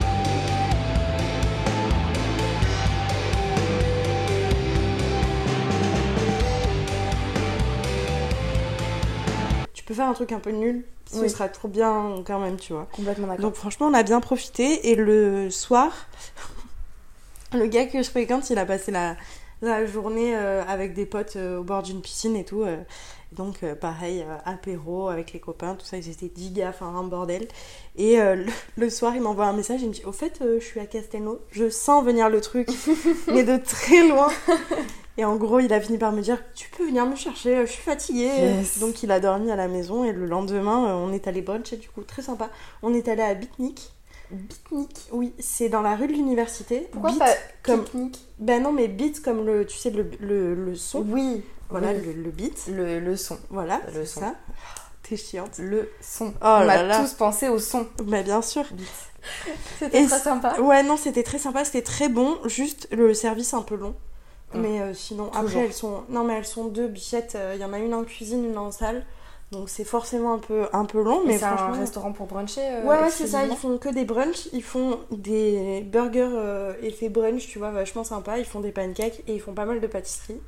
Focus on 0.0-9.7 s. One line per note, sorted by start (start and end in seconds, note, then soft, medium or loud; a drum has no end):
0.00 0.24 G1 loud
0.00 0.25 G2 medium
0.00 0.26 D3 medium
0.00 0.24 B3 medium
0.00 0.25 D4 medium
0.00 0.27 G4 medium
0.00 0.74 G5 loud
0.00 kick medium
0.00 ride medium
0.04 0.24 G3 medium
0.24 0.48 G1 medium
0.24 0.50 G3 medium
0.24 0.48 B3 medium
0.24 0.48 D4 medium
0.24 0.47 G4 medium
0.24 ride loud
0.48 0.71 G1 medium
0.48 0.72 G3 medium
0.48 0.72 B3 medium
0.48 0.71 D4 medium
0.48 0.75 G4 medium
0.48 ride medium
0.71 0.95 A1 loud
0.71 1.20 A2 loud
0.71 1.18 E3 medium
0.71 0.98 C4 loud
0.71 0.97 E4 loud
0.71 1.67 E5 loud
0.71 kick loud
0.71 ride medium
0.75 0.95 A4 medium
0.96 1.19 E2 loud
0.96 1.20 E4 medium
0.96 1.21 A4 medium
0.96 kick medium
0.96 ride medium
1.00 1.19 C4 medium
1.19 1.43 A1 medium
1.19 1.65 E3 medium
1.19 1.45 C4 medium
1.19 1.43 E4 medium
1.19 1.42 A4 medium
1.19 ride loud
1.43 1.66 A1 loud
1.43 1.66 C4 medium
1.43 1.67 E4 medium
1.43 1.67 A4 medium
1.43 kick medium
1.43 ride medium
1.65 2.14 A2 medium
1.65 1.91 A2 loud
1.65 2.12 E3 medium
1.65 1.92 C4 medium
1.65 1.91 E4 loud
1.65 1.88 A4 medium
1.65 snare loud
1.65 ride medium
1.90 2.14 E2 loud
1.90 2.14 C4 medium
1.90 2.15 E4 medium
1.90 2.15 A4 medium
1.90 kick medium
1.90 ride medium
2.13 2.39 A1 loud
2.13 2.60 E3 medium
2.13 2.39 C4 medium
2.13 2.38 E4 medium
2.13 2.36 A4 medium
2.13 ride loud
2.37 2.62 A1 medium
2.37 2.62 C4 medium
2.37 2.61 E4 medium
2.37 2.60 A4 medium
2.37 ride medium
2.61 2.85 G1 loud
2.61 3.09 G2 medium
2.61 3.10 D3 loud
2.61 2.87 F3 medium
2.61 2.87 G3 loud
2.61 2.86 B3 loud
2.61 2.84 G4 loud
2.61 kick loud
2.61 crash loud
2.85 3.09 G1 medium
2.85 3.08 F3 medium
2.85 3.10 G3 medium
2.85 3.10 B3 medium
2.85 3.12 G4 medium
2.85 kick medium
2.85 ride medium
3.09 3.56 G1 loud
3.09 3.35 F3 medium
3.09 3.34 G3 medium
3.09 3.32 B3 medium
3.09 3.32 G4 medium
3.09 ride loud
3.32 3.57 F3 medium
3.32 3.58 G3 medium
3.32 3.58 B3 medium
3.32 3.59 G4 medium
3.32 3.60 G4 loud
3.32 kick loud
3.32 ride medium
3.56 3.80 G1 medium
3.56 4.04 G2 medium
3.56 4.05 D3 loud
3.56 3.82 F3 loud
3.56 3.82 G3 medium
3.56 3.81 B3 medium
3.56 3.80 G4 loud
3.56 4.29 B4 loud
3.56 snare loud
3.56 ride loud
3.80 4.04 G1 medium
3.80 4.03 F3 medium
3.80 4.05 G3 medium
3.80 4.05 B3 medium
3.80 4.07 G4 medium
3.80 kick medium
3.80 ride medium
4.04 4.28 G1 loud
4.04 4.29 F3 medium
4.04 4.29 G3 medium
4.04 4.28 B3 medium
4.04 4.27 G4 medium
4.04 ride loud
4.27 4.51 G1 medium
4.27 4.52 F3 medium
4.27 4.53 G3 medium
4.27 4.51 B3 medium
4.27 6.17 G4 loud
4.27 4.54 G4 medium
4.27 ride medium
4.51 4.75 C2 loud
4.51 4.99 C3 medium
4.51 4.97 E3 medium
4.51 4.77 G3 loud
4.51 4.75 E4 medium
4.51 4.73 G4 loud
4.51 kick loud
4.51 ride loud
4.75 4.99 G2 medium
4.75 4.98 G3 medium
4.75 4.99 E4 medium
4.75 5.00 G4 medium
4.75 kick medium
4.75 ride medium
4.98 5.22 C2 loud
4.98 5.45 E3 medium
4.98 5.23 G3 medium
4.98 5.22 E4 medium
4.98 5.20 G4 medium
4.98 ride loud
5.21 5.46 C2 loud
5.21 5.46 G3 medium
5.21 5.47 E4 medium
5.21 5.48 G4 medium
5.21 kick medium
5.21 ride medium
5.46 5.94 C3 medium
5.46 5.70 C3 loud
5.46 5.92 E3 medium
5.46 5.71 G3 medium
5.46 5.70 E4 loud
5.46 5.68 G4 loud
5.46 snare medium
5.69 5.94 G2 medium
5.69 5.94 G3 medium
5.69 5.95 E4 medium
5.69 5.96 G4 medium
5.69 snare medium
5.82 snare medium
5.94 6.18 C2 medium
5.94 6.40 E3 medium
5.94 6.19 G3 medium
5.94 6.18 E4 medium
5.94 6.16 G4 medium
5.94 snare loud
6.17 6.40 A1 medium
6.17 6.41 G3 medium
6.17 6.41 E4 medium
6.17 6.40 G4 medium
6.17 6.42 A4 loud
6.17 snare loud
6.29 snare loud
6.40 6.59 G1 medium
6.40 6.89 G2 loud
6.40 6.89 D3 medium
6.40 6.68 G3 medium
6.40 6.66 B3 medium
6.40 6.67 B4 loud
6.40 kick loud
6.40 crash loud
6.44 6.65 D4 loud
6.44 6.65 G4 medium
6.63 6.83 G1 medium
6.63 6.91 D4 medium
6.63 6.93 G4 medium
6.63 7.13 G4 loud
6.63 kick medium
6.63 ride medium
6.68 6.89 G3 medium
6.68 6.90 B3 medium
6.87 7.08 G1 medium
6.87 7.17 G3 medium
6.87 7.15 B3 medium
6.87 ride loud
6.92 7.13 D4 medium
6.92 7.13 G4 medium
7.12 7.31 G1 medium
7.12 7.39 D4 medium
7.12 7.40 G4 medium
7.12 kick medium
7.12 ride medium
7.16 7.38 G3 medium
7.16 7.38 B3 medium
7.34 7.84 G2 medium
7.34 7.85 A4 loud
7.34 snare loud
7.34 ride medium
7.38 7.55 G1 medium
7.38 7.85 D3 medium
7.38 7.64 G3 medium
7.38 7.62 B3 medium
7.38 7.61 D4 loud
7.38 7.61 G4 loud
7.59 7.78 B1 loud
7.59 7.86 D4 medium
7.59 7.88 G4 medium
7.59 kick medium
7.59 ride medium
7.64 7.84 G3 medium
7.64 7.84 B3 medium
7.84 8.02 C2 medium
7.84 8.12 G3 medium
7.84 8.10 B3 medium
7.84 8.09 D4 medium
7.84 8.34 B4 medium
7.84 ride loud
7.88 8.08 G4 medium
7.96 snare soft
8.07 8.26 D2 medium
8.07 8.32 B3 medium
8.07 8.31 D4 medium
8.07 8.34 G4 medium
8.07 ride medium
8.12 8.32 G3 medium
8.31 8.50 A1 loud
8.31 8.79 A2 medium
8.31 8.78 E3 medium
8.31 8.57 C4 medium
8.31 8.56 E4 loud
8.31 8.54 A4 medium
8.31 9.03 C5 loud
8.31 kick loud
8.31 ride medium
8.55 8.73 A1 medium
8.55 8.79 C4 medium
8.55 8.80 E4 medium
8.55 8.81 A4 medium
8.55 kick medium
8.55 ride medium
8.79 8.98 A1 medium
8.79 9.27 E3 medium
8.79 9.05 C4 medium
8.79 9.03 E4 medium
8.79 9.02 A4 medium
8.79 ride medium
9.03 9.21 A1 medium
9.03 9.27 C4 medium
9.03 9.28 E4 medium
9.03 9.29 A4 medium
9.03 kick medium
9.03 ride medium
9.27 9.45 A1 medium
9.27 9.65 A2 medium
9.27 9.65 E3 medium
9.27 9.52 C4 medium
9.27 9.51 E4 loud
9.27 9.49 A4 medium
9.27 snare loud
9.27 ride medium
9.50 9.65 C2 loud
9.50 9.65 C4 medium
9.50 9.65 E4 medium
9.50 9.65 A4 medium
9.50 kick medium
9.50 ride medium